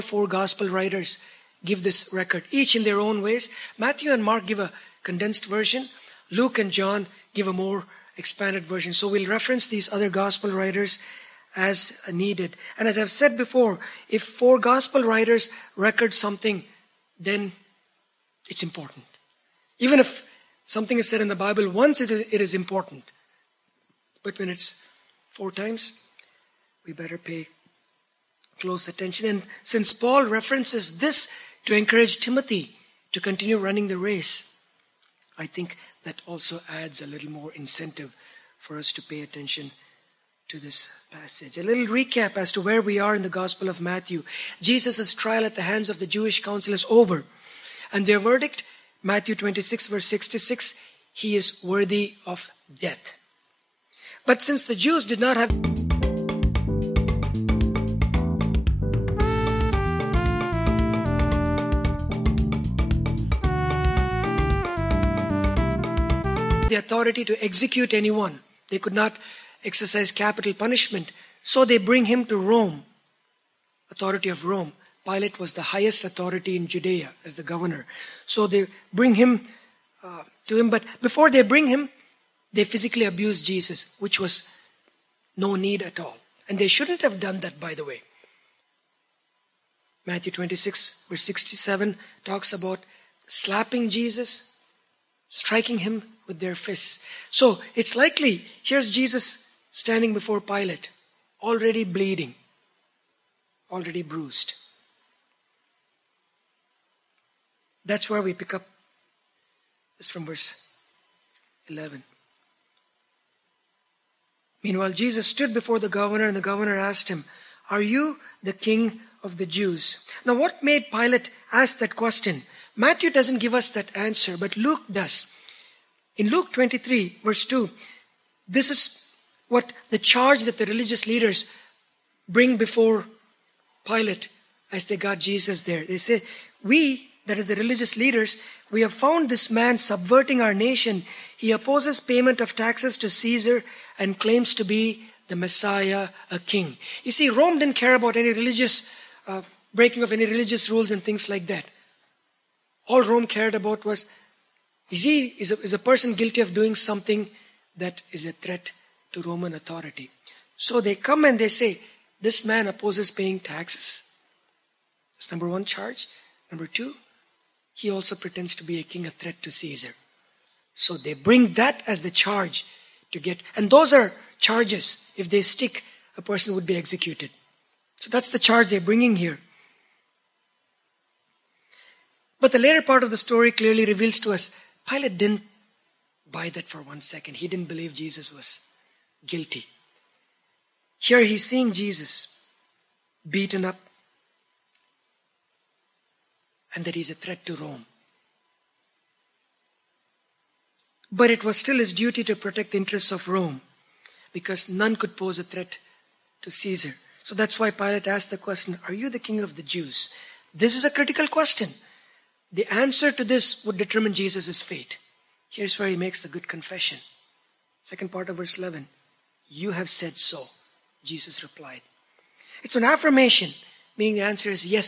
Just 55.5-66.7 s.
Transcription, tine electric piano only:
55.50 55.79 E3 medium
55.50 55.79 A3 medium
55.50 55.80 D4 medium
55.50 55.80 G4 medium
55.50 55.80 A4 medium
56.00 56.45 E3 medium
56.00 56.46 A3 medium
56.00 56.46 D4 medium
56.00 56.46 G4 medium
56.00 56.46 C5 medium
56.67 57.20 E3 medium
56.67 57.20 A3 medium
56.67 57.20 D4 medium
56.67 57.21 G4 medium
56.67 57.21 B4 medium
57.48 57.91 E3 medium
57.48 57.91 A3 medium
57.48 57.91 D4 medium
57.48 57.92 G4 medium
57.48 57.92 C5 medium
58.13 58.58 E3 medium
58.13 58.58 A3 medium
58.13 58.58 D4 medium
58.13 58.58 G4 medium
58.13 58.58 B4 medium
58.81 59.18 E3 medium
58.81 59.18 A3 medium
58.81 59.19 D4 medium
58.81 59.19 G4 medium
58.81 59.20 B4 medium
59.18 59.71 B2 medium
59.18 59.72 E3 medium
59.18 59.72 A3 medium
59.18 59.72 D4 medium
59.18 59.72 G4 medium
59.98 60.42 B2 medium
59.98 60.43 D3 medium
59.98 60.43 A3 medium
59.98 60.43 D4 medium
59.98 60.43 A4 medium
60.65 61.03 B2 medium
60.65 61.03 E3 medium
60.65 61.03 A3 medium
60.65 61.03 D4 medium
60.65 61.05 G4 medium
61.04 61.90 B2 medium
61.04 61.90 E3 medium
61.04 61.90 A3 medium
61.04 61.90 D4 medium
61.04 61.91 G4 medium
62.09 62.54 B2 medium
62.09 62.54 E3 medium
62.09 62.54 A3 medium
62.09 62.55 D4 medium
62.09 62.55 G4 loud
62.77 63.21 B2 medium
62.77 63.21 E3 medium
62.77 63.21 A3 medium
62.77 63.21 D4 medium
62.77 63.22 E4 medium
63.43 63.96 B2 medium
63.43 63.96 E3 medium
63.43 63.96 A3 medium
63.43 63.96 D4 medium
63.43 63.96 F#4 medium
64.24 64.50 B2 medium
64.24 64.50 E3 medium
64.24 64.51 A3 medium
64.24 64.51 D4 medium
64.24 64.51 E4 medium
64.91 65.34 B2 medium
64.91 65.34 E3 medium
64.91 65.34 A3 medium
64.91 65.35 D4 medium
64.91 65.35 G4 medium
65.57 66.09 B2 medium
65.57 66.09 E3 medium
65.57 66.09 A3 medium
65.57 66.09 D4 medium
65.57 66.10 G4 medium
66.36 66.63 B2 medium
66.36 66.63 E3 medium
66.36 66.63 A3 medium
66.36 66.63 D4 medium
66.36 66.64 G4 medium

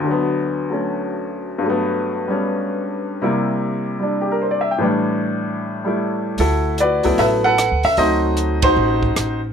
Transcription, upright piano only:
0.00 1.61 D2 soft
0.00 1.63 D3 soft
0.07 0.68 F#3 soft
0.11 1.66 B3 medium
0.70 1.61 F#3 soft
0.70 1.64 A3 soft
0.70 1.65 C#4 soft
1.58 3.19 G2 medium
1.58 3.21 F#3 soft
1.66 3.23 A3 soft
1.66 2.28 B3 medium
2.28 3.21 G3 soft
2.28 3.22 B3 soft
2.28 3.23 C#4 soft
3.22 4.80 C3 medium
3.22 3.98 G3 soft
3.22 4.81 A#3 soft
3.22 4.81 E4 medium
4.00 4.80 G3 soft
4.00 4.81 D4 soft
4.21 4.34 G4 soft
4.31 4.45 A#4 soft
4.42 4.59 C5 soft
4.51 4.67 D5 soft
4.61 4.73 E5 soft
4.71 4.85 G5 soft
4.78 6.38 A2 medium
4.78 6.39 E3 soft
4.78 5.83 G3 soft
4.83 6.40 D4 medium
5.85 6.39 G3 soft
5.85 6.39 A3 soft
5.85 6.38 E4 soft
6.40 7.04 E4 medium
6.40 6.80 F#4 medium
6.40 6.80 A4 medium
6.80 7.56 F#4 medium
6.80 7.19 B4 medium
6.80 7.20 D5 medium
7.04 7.55 F#3 medium
7.04 7.55 A3 soft
7.04 7.56 B3 medium
7.04 7.56 E4 medium
7.19 7.44 A4 medium
7.19 7.44 B4 medium
7.19 7.25 E5 medium
7.44 7.95 A4 medium
7.44 7.95 B4 medium
7.44 7.85 F#5 loud
7.85 7.97 E5 medium
7.97 9.08 F#3 soft
7.97 9.08 A3 soft
7.97 9.08 C4 soft
7.97 8.63 D#4 soft
7.97 8.63 F#4 medium
7.97 8.62 C5 medium
7.97 8.65 D#5 medium
8.63 9.39 D#4 medium
8.63 9.39 F#4 medium
8.63 9.38 C5 medium

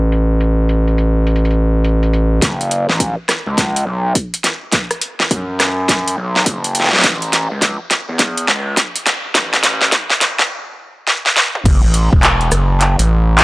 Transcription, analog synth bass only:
0.00 2.40 A1 loud
2.42 2.87 F#1 loud
2.89 3.15 A1 loud
3.47 3.85 C#2 medium
3.86 4.14 B1 loud
5.31 6.16 F#2 loud
6.17 6.45 B1 loud
6.46 6.91 F#1 loud
6.93 7.02 B1 loud
7.04 7.48 A1 loud
7.51 7.77 C#2 loud
8.09 8.47 E2 medium
8.48 8.75 C#2 loud
9.35 9.91 A1 loud
11.65 11.81 F#1 loud
11.84 12.10 A1 loud
12.13 12.50 E1 loud
12.52 12.96 F#1 medium
12.99 13.44 A1 medium

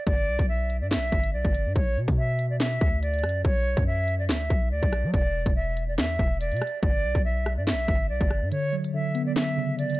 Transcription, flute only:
0.07 0.46 D5 loud
0.49 0.79 E5 medium
0.81 0.89 D5 medium
0.91 1.31 E5 medium
1.33 1.73 D5 medium
1.76 1.99 C#5 loud
2.18 2.48 E5 medium
2.50 2.58 D5 medium
2.60 3.00 E5 medium
3.02 3.42 D5 medium
3.45 3.84 C#5 loud
3.87 4.17 E5 medium
4.19 4.27 D5 medium
4.29 4.69 E5 medium
4.71 5.11 D5 medium
5.14 5.53 D5 loud
5.56 5.86 E5 medium
5.88 5.96 D5 medium
5.98 6.38 E5 medium
6.40 6.80 D5 medium
6.83 7.22 D5 loud
7.25 7.55 E5 medium
7.57 7.65 D5 medium
7.67 8.07 E5 loud
8.09 8.49 D5 medium
8.52 8.75 C#5 loud
8.94 9.24 E5 medium
9.26 9.34 D5 medium
9.36 9.76 E5 loud
9.78 9.99 D5 medium

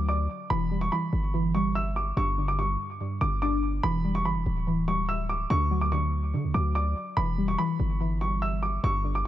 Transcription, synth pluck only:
0.00 0.50 D3 medium
0.00 0.50 F#3 medium
0.09 0.50 D5 medium
0.50 0.92 E3 loud
0.71 1.54 G3 medium
0.93 1.33 E3 medium
1.34 2.17 E3 medium
1.55 2.17 G3 medium
1.75 2.17 E5 loud
2.17 2.58 G2 loud
2.38 3.21 D3 medium
2.59 2.99 G2 medium
3.01 3.84 G2 loud
3.22 3.84 D3 medium
3.42 3.84 D4 loud
3.84 4.24 E3 loud
4.05 4.87 G3 medium
4.25 4.66 E3 medium
4.67 5.50 E3 medium
4.88 5.50 G3 medium
5.09 5.50 E5 loud
5.50 5.91 D3 loud
5.71 6.53 F#3 medium
5.92 6.32 D3 medium
6.34 7.17 D3 medium
6.54 7.17 F#3 medium
6.75 7.17 D5 medium
7.17 7.58 E3 medium
7.38 8.20 G3 medium
7.59 7.99 E3 medium
8.01 8.84 E3 medium
8.21 8.84 G3 medium
8.42 8.84 E5 loud
8.84 9.24 G2 loud
9.04 9.28 D3 medium

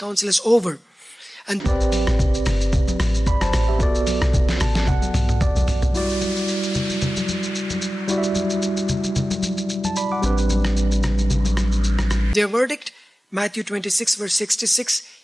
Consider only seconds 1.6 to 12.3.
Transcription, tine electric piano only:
1.64 1.72 B3 medium
1.64 3.23 G4 medium
1.64 3.24 B4 medium
1.68 3.79 C4 medium
1.68 3.25 D5 medium
3.27 3.41 D5 medium
3.27 3.41 B5 medium
3.42 3.67 C5 medium
3.42 3.67 A5 medium
3.68 3.94 G4 medium
3.68 3.94 E5 medium
3.79 5.90 B3 medium
3.79 5.90 F#4 medium
3.79 5.91 A4 medium
3.83 5.40 D5 medium
4.61 4.86 A5 medium
4.88 5.38 F#5 medium
5.42 5.91 D5 medium
5.93 6.01 F#3 medium
5.93 8.05 E4 medium
5.93 8.05 F#4 medium
5.97 8.06 G3 medium
5.97 8.06 D5 medium
8.07 9.66 G3 medium
8.07 9.66 E4 medium
8.07 9.67 F#4 medium
8.12 8.17 D5 medium
8.18 9.45 E5 medium
9.85 9.96 A5 medium
9.97 10.11 D5 medium
9.97 10.11 B5 medium
10.12 10.37 F#5 medium
10.12 10.37 D6 medium
10.22 12.33 G3 medium
10.22 12.33 C4 medium
10.22 12.33 D4 medium
10.26 12.33 B4 medium

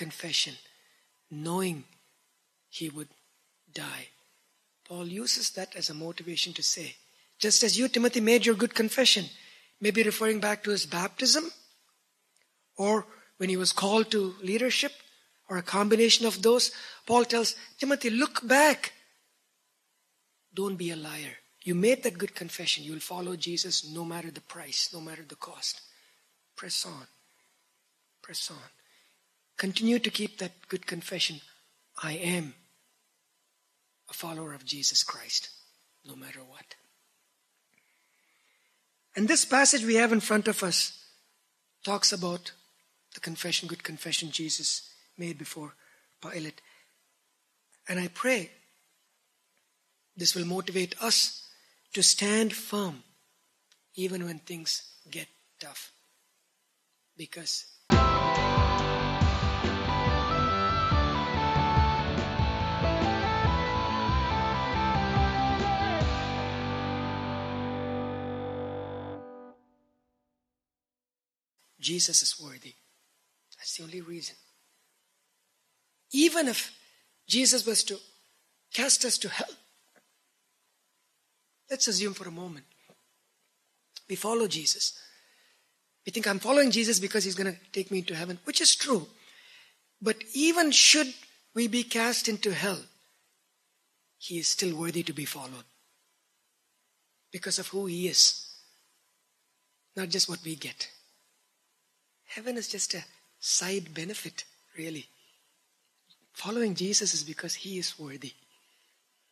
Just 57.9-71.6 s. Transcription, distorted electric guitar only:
57.91 58.34 E3 loud
57.91 58.35 C4 loud
57.91 58.35 E4 loud
57.91 58.36 G4 loud
58.35 58.78 B3 medium
58.35 58.59 D4 loud
58.35 58.56 G4 loud
58.58 58.79 D4 medium
58.58 58.80 G4 medium
58.79 59.20 B3 medium
58.79 59.02 D4 medium
58.79 58.99 G4 medium
59.00 59.22 D4 medium
59.00 59.20 G4 medium
59.21 59.61 B3 medium
59.21 59.44 D4 medium
59.21 59.42 G4 medium
59.42 59.64 D4 medium
59.42 59.65 G4 medium
59.62 60.03 B3 medium
59.62 59.86 D4 medium
59.62 59.83 G4 medium
59.83 60.05 D4 medium
59.83 60.07 G4 medium
60.04 60.48 B3 medium
60.04 60.26 D4 medium
60.04 60.24 G4 medium
60.24 60.71 D4 medium
60.24 60.69 G4 medium
60.69 60.90 D4 medium
60.69 60.92 G4 medium
60.90 61.31 F#3 medium
60.90 61.12 A3 medium
60.90 61.11 D4 medium
60.90 61.09 F#4 medium
61.11 61.34 A3 medium
61.11 61.34 D4 medium
61.11 61.35 F#4 medium
61.32 61.75 F#3 medium
61.32 61.56 A3 medium
61.32 61.55 D4 medium
61.32 61.53 F#4 medium
61.54 61.76 A3 soft
61.54 61.77 D4 medium
61.54 61.77 F#4 medium
61.76 62.18 F#3 medium
61.76 61.99 A3 medium
61.76 61.98 D4 medium
61.76 61.97 F#4 medium
61.98 62.40 A3 soft
61.98 62.40 D4 medium
61.98 62.39 F#4 medium
62.40 62.60 E3 medium
62.40 62.59 A3 medium
62.40 62.61 C#4 medium
62.40 62.62 A4 medium
62.60 63.01 E3 medium
62.60 62.82 A3 medium
62.60 62.81 C#4 medium
62.60 62.80 A4 medium
62.81 63.02 A3 medium
62.81 63.02 C#4 medium
62.81 63.03 A4 medium
63.02 63.43 E3 medium
63.02 63.25 A3 medium
63.02 63.24 C#4 medium
63.02 63.23 A4 medium
63.24 63.44 A3 soft
63.24 63.45 C#4 medium
63.24 63.46 A4 medium
63.44 63.87 E3 medium
63.44 63.67 A3 medium
63.44 63.66 C#4 medium
63.44 63.65 A4 medium
63.66 64.09 A3 medium
63.66 64.08 C#4 medium
63.66 64.07 A4 medium
64.08 64.27 C4 medium
64.08 64.29 E4 medium
64.08 64.30 G4 medium
64.28 64.71 C4 medium
64.28 64.52 E4 medium
64.28 64.50 G4 medium
64.51 64.72 E4 soft
64.51 64.73 G4 medium
64.72 65.15 C4 medium
64.72 64.95 E4 medium
64.72 64.92 G4 medium
64.94 65.16 E4 soft
64.94 65.17 G4 medium
65.16 65.59 C4 medium
65.16 65.38 E4 medium
65.16 65.36 G4 medium
65.37 65.80 E4 soft
65.37 65.77 G4 medium
65.78 66.01 E4 medium
65.78 65.99 G4 medium
66.00 69.50 B3 medium
66.00 69.52 D4 medium
66.00 69.53 G4 medium

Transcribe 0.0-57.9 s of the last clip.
confession, knowing he would die. Paul uses that as a motivation to say, just as you, Timothy, made your good confession, maybe referring back to his baptism, or when he was called to leadership, or a combination of those, Paul tells Timothy, look back. Don't be a liar. You made that good confession. You'll follow Jesus no matter the price, no matter the cost. Press on. Press on. Continue to keep that good confession. I am a follower of Jesus Christ, no matter what. And this passage we have in front of us talks about the confession, good confession Jesus made before Pilate. And I pray this will motivate us to stand firm even when things get tough. Because